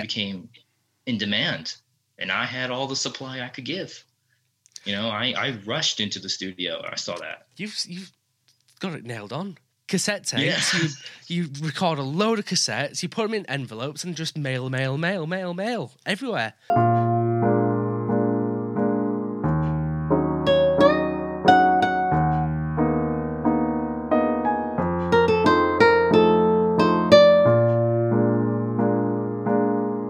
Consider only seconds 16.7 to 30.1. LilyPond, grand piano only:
<<
  \new Staff \with { instrumentName = "Grand piano" } { \time 4/4 \key bes \phrygian \tempo 4 = 90 r1 | r1 | r2. dis''8 aes''8 | r1 |
r1 | }
  \new Staff \with { instrumentName = "Grand piano" } { \time 4/4 \key bes \phrygian bes,4 <aes bes d'>4 <aes bes d'>4 <aes bes d'>4 | ees,4 <ges des' ees'>4 <ges des' ees'>4 <ges des' ees'>4 | dis,4 <ais b dis'>4 <ais b dis'>4 <ais b dis'>4 | f,4 <f c' ees'>4 <f a ees'>4 <f a ees'>4 |
bes,4 <aes bes d'>4 <aes bes d'>4 <aes bes d'>4 | }
>>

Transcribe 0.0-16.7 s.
It became in demand, and I had all the supply I could give. You know, I I rushed into the studio. I saw that. You've you've got it nailed on. Cassette tapes. Yeah. You you record a load of cassettes. You put them in envelopes and just mail, mail, mail, mail, mail everywhere.